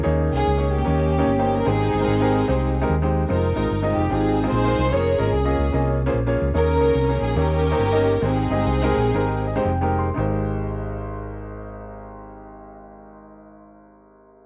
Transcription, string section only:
0.31 C#4 G#4
0.72 A#3 C#4 G4
1.53 A#4
1.66 C4 D#4 G#4
3.29 D#4 A#4
3.96 G4
4.10 C4 D#4 G#4
4.50 D#4 G#4 C5
4.92 G#4 A#4 C#5
5.20 A#4
5.33 C#4 G#4
6.55 C#4 A#4
7.23 G#4
7.37 C#4 G4 A#4
8.24 C4 D#4 G#4

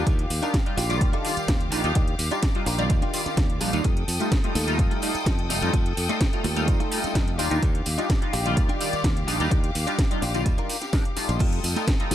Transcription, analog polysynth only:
0.43 G3 D4 D#4 F4
0.66 G3 D4 D#4 F4
0.89 D#3 G3 F4 D5
1.24 D#3 G3 F4 D5
1.72 G3 D4 D#4 F4
1.84 G3 D4 D#4 F4
2.31 G3 D4 D#4 F4
2.55 G3 D4 D#4 F4
2.78 D#3 G3 F4 D5
3.13 D#3 G3 F4 D5
3.61 G3 D4 D#4 F4
3.73 G3 D4 D#4 F4
4.20 G3 A3 D#4 F4
4.44 G3 A3 D#4 F4
4.67 G3 A3 D#4 F4
5.02 G3 A3 D#4 F4
5.49 G3 A3 D#4 F4
5.62 G3 A3 D#4 F4
6.09 G3 A3 D#4 F4
6.33 G3 A3 D#4 F4
6.56 G3 A3 D#4 F4
6.91 G3 A3 D#4 F4
7.38 G3 D4 D#4 F4
7.50 G3 D4 D#4 F4
7.98 G3 D4 D#4 F4
8.21 G3 D4 D#4 F4
8.45 D#3 G3 F4 D5
8.80 D#3 G3 F4 D5
9.28 G3 D4 D#4 F4
9.40 G3 D4 D#4 F4
9.87 G3 D4 D#4 F4
10.11 G3 D4 D#4 F4
10.34 D#3 G3 F4 D5
10.93 G3 D4 D#4 A#4
11.16 G3 A3 D#4 F4
11.76 G3 A3 D#4 F4
12.00 G3 A3 D#4 F4

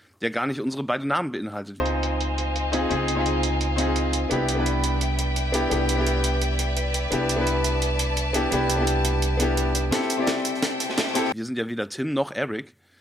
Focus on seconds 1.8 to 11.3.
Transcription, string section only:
Already playing: C5 D#5 F5 G#5
4.31 B4 D5 E5 G5
7.12 A5
9.92 A4 C5 E5 G5

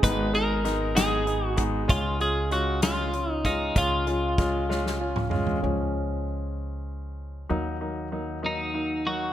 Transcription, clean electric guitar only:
0.04 B4
0.35 A#4
0.97 G#4
1.46 F#4
1.90 F4
2.21 G#4
2.52 F#4
2.83 F4
3.32 D#4
3.46 D#4
3.78 F4
8.46 D#4
9.07 F#4

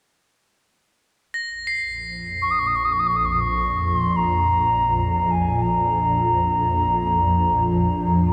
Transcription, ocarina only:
2.42 C#6
2.51 D#6
2.59 C#6
2.67 D#6
2.76 C#6
2.84 D#6
2.92 C#6
2.99 D#6
3.07 C#6
3.16 D#6
3.25 C#6
3.32 D#6
3.40 C#6
3.87 C6
4.16 A#5
5.31 G#5
5.62 A#5

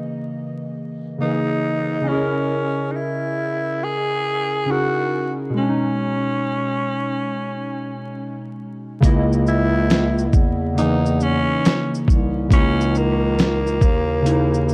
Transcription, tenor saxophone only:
1.21 D#4
2.08 C#4
2.91 D#4
2.96 E4
3.84 G#4
4.71 F#4
5.57 C#4
9.48 E4
10.78 D#4
11.23 C#4
12.53 C#4
12.97 A#3

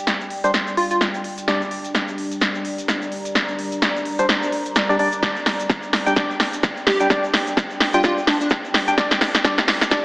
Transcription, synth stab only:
0.44 G3 D4 C5
1.48 G3 D4 D5
4.19 G3 D4 C5
4.89 G3 D4 D5
4.99 G3 D4 D5
5.23 G3 D4 D5
6.06 G3 D4 G5
6.16 G3 D4 D5
7.00 G3 D4 G5
7.10 G3 D4 D5
7.94 G3 D4 G5
8.04 G3 D4 D5
8.88 G3 D4 G5
8.98 G3 D4 D5
9.45 G3 D4 D5
9.91 G3 D4 D5

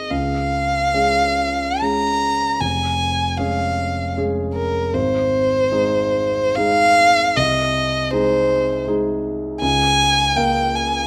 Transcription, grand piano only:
Already playing: D#4 G#4 C5 D#5
0.11 C#2
0.94 G#3 C#4 G#4
1.82 G#3 C#4 G#4
2.61 F1
3.38 G#3 C#4 G#4
4.17 G#3 C#4 G#4
4.94 G#1
5.71 G#3 D#4 G#4
6.57 G#3 D#4 G#4
7.37 C2
8.12 G#3 D#4 G#4
8.87 G#3 D#4 G#4
9.62 C#2
10.36 A#3 A#4 F5

